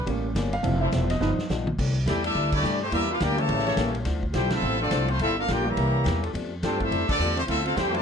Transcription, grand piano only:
0, 0, Header, 1, 2, 480
1, 0, Start_track
1, 0, Key_signature, 0, "major"
1, 0, Tempo, 285036
1, 1078, Time_signature, 4, 2, 24, 8
1, 13496, End_track
2, 0, Start_track
2, 0, Title_t, "Grand piano"
2, 0, Program_c, 0, 0
2, 113, Note_on_c, 0, 55, 56
2, 119, Note_on_c, 0, 58, 53
2, 140, Note_on_c, 0, 61, 68
2, 463, Note_off_c, 0, 55, 0
2, 466, Note_off_c, 0, 58, 0
2, 477, Note_off_c, 0, 61, 0
2, 900, Note_on_c, 0, 77, 102
2, 1058, Note_on_c, 0, 53, 61
2, 1068, Note_on_c, 0, 60, 54
2, 1077, Note_on_c, 0, 64, 71
2, 1340, Note_off_c, 0, 77, 0
2, 1366, Note_on_c, 0, 76, 85
2, 1813, Note_off_c, 0, 76, 0
2, 1859, Note_on_c, 0, 75, 88
2, 1979, Note_off_c, 0, 53, 0
2, 1984, Note_off_c, 0, 60, 0
2, 1989, Note_off_c, 0, 64, 0
2, 2039, Note_on_c, 0, 53, 56
2, 2047, Note_on_c, 0, 59, 53
2, 2057, Note_on_c, 0, 63, 61
2, 2386, Note_off_c, 0, 53, 0
2, 2390, Note_off_c, 0, 59, 0
2, 2395, Note_off_c, 0, 63, 0
2, 2476, Note_off_c, 0, 75, 0
2, 13496, End_track
0, 0, End_of_file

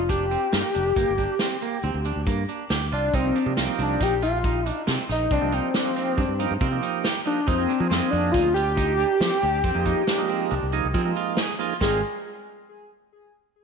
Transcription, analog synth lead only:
0, 0, Header, 1, 2, 480
1, 0, Start_track
1, 0, Tempo, 434153
1, 1066, Time_signature, 5, 2, 24, 8
1, 15078, End_track
2, 0, Start_track
2, 0, Title_t, "Analog synth lead"
2, 0, Program_c, 0, 81
2, 111, Note_on_c, 0, 67, 110
2, 2948, Note_off_c, 0, 67, 0
2, 3240, Note_on_c, 0, 62, 97
2, 3478, Note_on_c, 0, 60, 101
2, 3494, Note_off_c, 0, 62, 0
2, 3954, Note_off_c, 0, 60, 0
2, 4222, Note_on_c, 0, 62, 99
2, 4450, Note_on_c, 0, 67, 119
2, 4467, Note_off_c, 0, 62, 0
2, 4670, Note_off_c, 0, 67, 0
2, 4677, Note_on_c, 0, 65, 99
2, 5186, Note_off_c, 0, 65, 0
2, 5186, Note_on_c, 0, 63, 99
2, 5349, Note_off_c, 0, 63, 0
2, 5658, Note_on_c, 0, 63, 101
2, 5881, Note_on_c, 0, 62, 104
2, 5898, Note_off_c, 0, 63, 0
2, 6122, Note_on_c, 0, 60, 108
2, 6139, Note_off_c, 0, 62, 0
2, 7555, Note_off_c, 0, 60, 0
2, 8033, Note_on_c, 0, 62, 92
2, 8259, Note_on_c, 0, 60, 98
2, 8276, Note_off_c, 0, 62, 0
2, 8732, Note_off_c, 0, 60, 0
2, 8739, Note_on_c, 0, 60, 92
2, 8956, Note_off_c, 0, 60, 0
2, 8963, Note_on_c, 0, 62, 97
2, 9196, Note_on_c, 0, 65, 114
2, 9213, Note_off_c, 0, 62, 0
2, 9437, Note_off_c, 0, 65, 0
2, 9444, Note_on_c, 0, 67, 114
2, 12529, Note_off_c, 0, 67, 0
2, 13068, Note_on_c, 0, 68, 91
2, 13290, Note_off_c, 0, 68, 0
2, 15078, End_track
0, 0, End_of_file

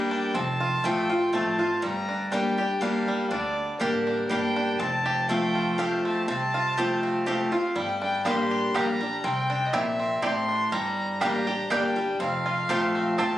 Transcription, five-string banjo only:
0, 0, Header, 1, 2, 480
1, 0, Start_track
1, 0, Key_signature, -2, "minor"
1, 0, Tempo, 493827
1, 338, Time_signature, 3, 2, 24, 8
1, 13003, End_track
2, 0, Start_track
2, 0, Title_t, "Five-string banjo"
2, 0, Program_c, 0, 105
2, 0, Note_on_c, 0, 55, 66
2, 108, Note_on_c, 0, 62, 54
2, 334, Note_on_c, 0, 60, 59
2, 337, Note_off_c, 0, 55, 0
2, 337, Note_off_c, 0, 62, 0
2, 587, Note_on_c, 0, 65, 57
2, 816, Note_on_c, 0, 57, 57
2, 1019, Note_off_c, 0, 60, 0
2, 1056, Note_off_c, 0, 65, 0
2, 1068, Note_on_c, 0, 65, 52
2, 1283, Note_off_c, 0, 57, 0
2, 1295, Note_on_c, 0, 57, 63
2, 1536, Note_off_c, 0, 65, 0
2, 1548, Note_on_c, 0, 65, 56
2, 1773, Note_off_c, 0, 57, 0
2, 1777, Note_off_c, 0, 65, 0
2, 1777, Note_on_c, 0, 55, 70
2, 2028, Note_on_c, 0, 62, 52
2, 2244, Note_off_c, 0, 62, 0
2, 2255, Note_on_c, 0, 62, 65
2, 2511, Note_on_c, 0, 67, 56
2, 2728, Note_off_c, 0, 62, 0
2, 2740, Note_on_c, 0, 62, 66
2, 2991, Note_off_c, 0, 55, 0
2, 2995, Note_on_c, 0, 55, 58
2, 3174, Note_off_c, 0, 67, 0
2, 3210, Note_off_c, 0, 62, 0
2, 3221, Note_on_c, 0, 62, 64
2, 3656, Note_off_c, 0, 55, 0
2, 3702, Note_on_c, 0, 67, 59
2, 3903, Note_off_c, 0, 62, 0
2, 3954, Note_on_c, 0, 62, 56
2, 4171, Note_off_c, 0, 67, 0
2, 4182, Note_on_c, 0, 67, 57
2, 4424, Note_off_c, 0, 62, 0
2, 4436, Note_on_c, 0, 62, 59
2, 4661, Note_off_c, 0, 67, 0
2, 4662, Note_off_c, 0, 62, 0
2, 4666, Note_on_c, 0, 60, 62
2, 4915, Note_on_c, 0, 67, 63
2, 5146, Note_on_c, 0, 57, 57
2, 5397, Note_on_c, 0, 65, 55
2, 5576, Note_off_c, 0, 67, 0
2, 5627, Note_on_c, 0, 67, 68
2, 5825, Note_off_c, 0, 57, 0
2, 5878, Note_off_c, 0, 60, 0
2, 5882, Note_on_c, 0, 60, 55
2, 6057, Note_off_c, 0, 65, 0
2, 6093, Note_off_c, 0, 60, 0
2, 6105, Note_on_c, 0, 60, 59
2, 6306, Note_off_c, 0, 67, 0
2, 6359, Note_on_c, 0, 65, 60
2, 6588, Note_on_c, 0, 67, 59
2, 6784, Note_off_c, 0, 60, 0
2, 6835, Note_on_c, 0, 60, 57
2, 7018, Note_off_c, 0, 65, 0
2, 7053, Note_off_c, 0, 67, 0
2, 7064, Note_on_c, 0, 67, 57
2, 7312, Note_on_c, 0, 65, 57
2, 7495, Note_off_c, 0, 60, 0
2, 7540, Note_off_c, 0, 65, 0
2, 7542, Note_off_c, 0, 67, 0
2, 7542, Note_on_c, 0, 55, 74
2, 7792, Note_on_c, 0, 62, 62
2, 8018, Note_off_c, 0, 62, 0
2, 8018, Note_on_c, 0, 62, 54
2, 8272, Note_on_c, 0, 67, 58
2, 8496, Note_off_c, 0, 62, 0
2, 8500, Note_on_c, 0, 62, 55
2, 8752, Note_off_c, 0, 55, 0
2, 8756, Note_on_c, 0, 55, 54
2, 8979, Note_off_c, 0, 62, 0
2, 8983, Note_on_c, 0, 60, 65
2, 9233, Note_on_c, 0, 62, 61
2, 9459, Note_off_c, 0, 67, 0
2, 9462, Note_on_c, 0, 67, 56
2, 9663, Note_off_c, 0, 60, 0
2, 9715, Note_on_c, 0, 60, 57
2, 9894, Note_off_c, 0, 62, 0
2, 9929, Note_off_c, 0, 67, 0
2, 9941, Note_on_c, 0, 67, 60
2, 10117, Note_off_c, 0, 55, 0
2, 10194, Note_on_c, 0, 62, 50
2, 10375, Note_off_c, 0, 60, 0
2, 10420, Note_off_c, 0, 62, 0
2, 10420, Note_off_c, 0, 67, 0
2, 10421, Note_on_c, 0, 55, 77
2, 10899, Note_on_c, 0, 62, 63
2, 11102, Note_off_c, 0, 55, 0
2, 11150, Note_on_c, 0, 67, 57
2, 11365, Note_off_c, 0, 62, 0
2, 11377, Note_on_c, 0, 62, 60
2, 11631, Note_on_c, 0, 55, 55
2, 11812, Note_off_c, 0, 67, 0
2, 11854, Note_off_c, 0, 62, 0
2, 11858, Note_off_c, 0, 55, 0
2, 11858, Note_on_c, 0, 60, 69
2, 12109, Note_on_c, 0, 65, 60
2, 12336, Note_on_c, 0, 67, 56
2, 12540, Note_off_c, 0, 60, 0
2, 12589, Note_on_c, 0, 60, 59
2, 12771, Note_off_c, 0, 65, 0
2, 12803, Note_off_c, 0, 67, 0
2, 12814, Note_on_c, 0, 67, 58
2, 13003, Note_off_c, 0, 60, 0
2, 13003, Note_off_c, 0, 67, 0
2, 13003, End_track
0, 0, End_of_file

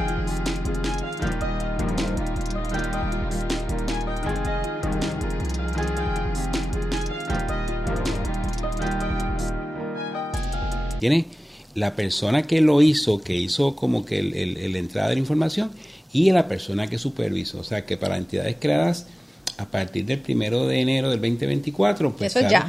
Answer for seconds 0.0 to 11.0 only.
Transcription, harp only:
0, 0, Header, 1, 2, 480
1, 0, Start_track
1, 0, Key_signature, -4, "minor"
1, 0, Tempo, 379747
1, 1546, Time_signature, 4, 2, 24, 8
1, 13907, End_track
2, 0, Start_track
2, 0, Title_t, "Harp"
2, 0, Program_c, 0, 46
2, 0, Note_on_c, 0, 77, 84
2, 0, Note_on_c, 0, 80, 101
2, 106, Note_on_c, 0, 65, 77
2, 1296, Note_off_c, 0, 77, 0
2, 1301, Note_on_c, 0, 77, 81
2, 1520, Note_off_c, 0, 80, 0
2, 1542, Note_on_c, 0, 79, 102
2, 1787, Note_on_c, 0, 75, 81
2, 2024, Note_off_c, 0, 65, 0
2, 2029, Note_on_c, 0, 65, 86
2, 3221, Note_off_c, 0, 75, 0
2, 3226, Note_on_c, 0, 75, 91
2, 3405, Note_off_c, 0, 77, 0
2, 3454, Note_off_c, 0, 79, 0
2, 3459, Note_on_c, 0, 79, 108
2, 3705, Note_off_c, 0, 75, 0
2, 3710, Note_on_c, 0, 75, 85
2, 3938, Note_off_c, 0, 65, 0
2, 3943, Note_on_c, 0, 65, 80
2, 5138, Note_off_c, 0, 75, 0
2, 5143, Note_on_c, 0, 75, 81
2, 5388, Note_on_c, 0, 80, 107
2, 5464, Note_off_c, 0, 79, 0
2, 5633, Note_on_c, 0, 77, 76
2, 5859, Note_off_c, 0, 65, 0
2, 5864, Note_on_c, 0, 65, 75
2, 7057, Note_off_c, 0, 77, 0
2, 7062, Note_on_c, 0, 77, 81
2, 7284, Note_off_c, 0, 80, 0
2, 7303, Note_on_c, 0, 80, 104
2, 7397, Note_off_c, 0, 75, 0
2, 7540, Note_off_c, 0, 77, 0
2, 7545, Note_on_c, 0, 77, 88
2, 7779, Note_off_c, 0, 65, 0
2, 7784, Note_on_c, 0, 65, 78
2, 8977, Note_off_c, 0, 77, 0
2, 8982, Note_on_c, 0, 77, 86
2, 9199, Note_off_c, 0, 80, 0
2, 9222, Note_on_c, 0, 79, 101
2, 9467, Note_on_c, 0, 75, 83
2, 9704, Note_off_c, 0, 65, 0
2, 9709, Note_on_c, 0, 65, 84
2, 10903, Note_off_c, 0, 75, 0
2, 10908, Note_on_c, 0, 75, 91
2, 11086, Note_off_c, 0, 77, 0
2, 11136, Note_off_c, 0, 79, 0
2, 11141, Note_on_c, 0, 79, 108
2, 11386, Note_off_c, 0, 75, 0
2, 11391, Note_on_c, 0, 75, 86
2, 11618, Note_off_c, 0, 65, 0
2, 11623, Note_on_c, 0, 65, 79
2, 12818, Note_off_c, 0, 75, 0
2, 12823, Note_on_c, 0, 75, 80
2, 13066, Note_on_c, 0, 80, 106
2, 13142, Note_off_c, 0, 79, 0
2, 13312, Note_on_c, 0, 77, 72
2, 13538, Note_off_c, 0, 65, 0
2, 13543, Note_on_c, 0, 65, 72
2, 13907, Note_off_c, 0, 65, 0
2, 13907, Note_off_c, 0, 75, 0
2, 13907, Note_off_c, 0, 77, 0
2, 13907, Note_off_c, 0, 80, 0
2, 13907, End_track
0, 0, End_of_file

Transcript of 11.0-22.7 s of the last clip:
Tienes la persona que lo hizo, que hizo como que el, la entrada de la información, y la persona que supervisó. O sea, que para entidades creadas a partir del primero de enero del 2024, pues Eso ya.